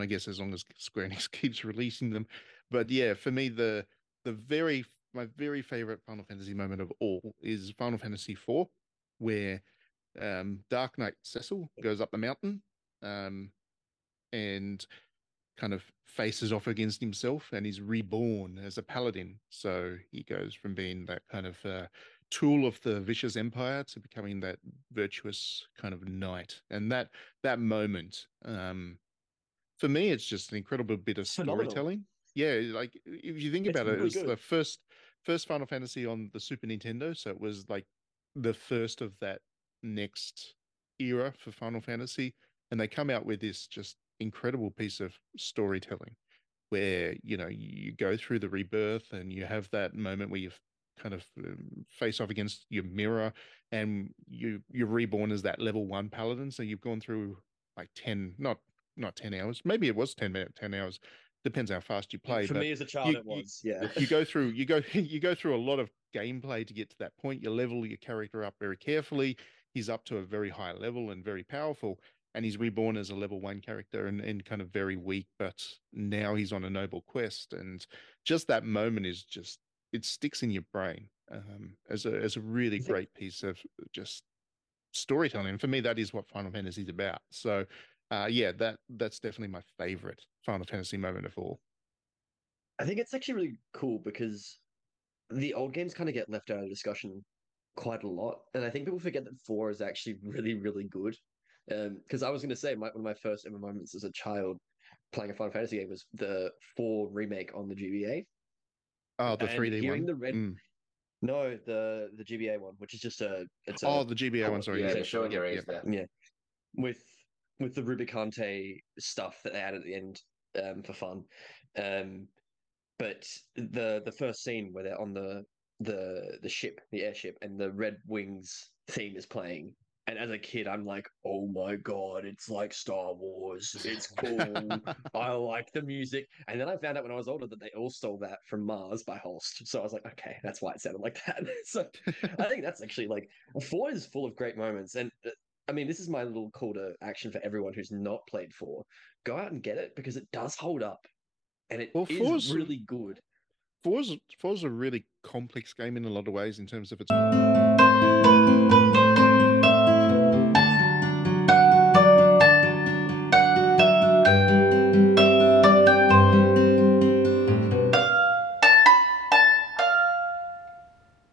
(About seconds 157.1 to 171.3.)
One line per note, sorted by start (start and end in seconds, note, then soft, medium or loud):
157.10 158.68 A2 medium
157.10 157.54 A3 medium
157.10 157.32 C4 soft
157.10 157.78 E5 medium
157.32 157.78 C4 soft
157.55 158.23 A3 soft
157.78 158.46 C4 soft
157.78 158.24 C5 medium
158.02 158.68 E4 soft
158.23 158.92 A3 medium
158.23 158.70 B4 medium
158.47 158.67 C4 soft
158.69 160.08 A2 medium
158.69 158.94 B4 medium
158.93 159.39 A3 medium
158.93 159.15 C5 medium
159.16 159.62 C4 soft
159.16 159.63 C5 medium
159.40 160.79 A3 medium
159.63 160.53 C4 soft
159.63 160.28 E5 medium
159.87 160.53 E4 soft
160.09 160.32 B2 soft
160.32 160.55 C3 soft
160.55 162.37 D3 medium
160.55 161.48 A5 medium
160.79 161.25 F#3 medium
161.02 161.48 D4 soft
161.25 161.93 F#3 medium
161.48 162.18 D4 medium
161.48 161.96 F#5 medium
161.71 162.37 F#4 soft
161.94 162.37 F#3 medium
161.94 162.42 D5 medium
162.18 162.86 D4 soft
162.40 164.22 D3 medium
162.40 163.32 A5 medium
162.63 163.08 F#3 medium
162.86 163.32 D4 soft
163.09 163.77 F#3 soft
163.32 164.01 D4 soft
163.32 163.80 F#5 medium
163.56 164.22 F#4 soft
163.78 164.21 F#3 medium
163.78 164.26 E5 medium
164.02 164.71 D4 soft
164.25 166.08 G2 medium
164.25 165.13 G5 medium
164.48 164.93 G3 medium
164.71 165.17 C4 soft
164.93 165.62 G3 medium
165.17 165.86 C4 medium
165.17 165.63 E5 medium
165.40 167.23 D4 soft
165.63 166.06 G3 medium
165.63 165.87 D5 medium
165.86 166.56 C4 soft
165.86 166.10 G5 medium
166.09 167.47 G2 medium
166.09 167.44 C5 medium
166.32 166.77 G3 medium
166.56 167.00 C4 medium
166.78 167.90 G3 soft
167.01 167.91 C4 medium
167.25 167.94 D4 medium
167.47 167.70 A2 medium
167.71 167.94 B2 soft
167.93 168.65 F5 medium
168.63 168.85 A5 medium
168.86 169.31 B5 loud
169.32 169.79 A5 medium
169.79 170.66 F5 medium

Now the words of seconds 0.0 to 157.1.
I guess as long as Square Enix keeps releasing them. But yeah, for me, the the very my very favorite Final Fantasy moment of all is Final Fantasy IV, where um, Dark Knight Cecil goes up the mountain um, and kind of faces off against himself and he's reborn as a paladin. So he goes from being that kind of uh, tool of the vicious empire to becoming that virtuous kind of knight. And that that moment, um, for me, it's just an incredible bit of storytelling yeah, like if you think it's about really it, it was good. the first first Final Fantasy on the Super Nintendo, so it was like the first of that next era for Final Fantasy, and they come out with this just incredible piece of storytelling where you know you go through the rebirth and you have that moment where you kind of um, face off against your mirror and you you're reborn as that level one paladin so you've gone through like 10 not not 10 hours maybe it was 10 minutes 10 hours depends how fast you play. For me as a child, you, it was. Yeah, you go through you go you go through a lot of gameplay to get to that point. You level your character up very carefully. He's up to a very high level and very powerful, and he's reborn as a level one character and, and kind of very weak. But now he's on a noble quest, and just that moment is just it sticks in your brain um, as a as a really great piece of just storytelling. And for me, that is what Final Fantasy is about. So uh, yeah, that that's definitely my favorite Final Fantasy moment of all. I think it's actually really cool because the old games kind of get left out of discussion quite a lot, and I think people forget that four is actually really, really good. Because um, I was going to say, my, one of my first ever moments as a child playing a Final Fantasy game was the four remake on the GBA. Oh, the three D one. The red, mm. No, the the GBA one, which is just a. It's a, oh, the GBA one. Sorry, yeah, yeah showing your age there. Yeah, with with the Rubicante stuff that they had at the end um, for fun. Um, but the the first scene where they're on the the the ship, the airship, and the Red Wings theme is playing. And as a kid, I'm like, oh my god, it's like Star Wars. It's cool. I like the music. And then I found out when I was older that they all stole that from Mars by Holst. So I was like, okay, that's why it sounded like that. so I think that's actually like four is full of great moments. And uh, I mean, this is my little call to action for everyone who's not played four. Go out and get it because it does hold up, and it well, is really good. Four's four's a really complex game in a lot of ways in terms of its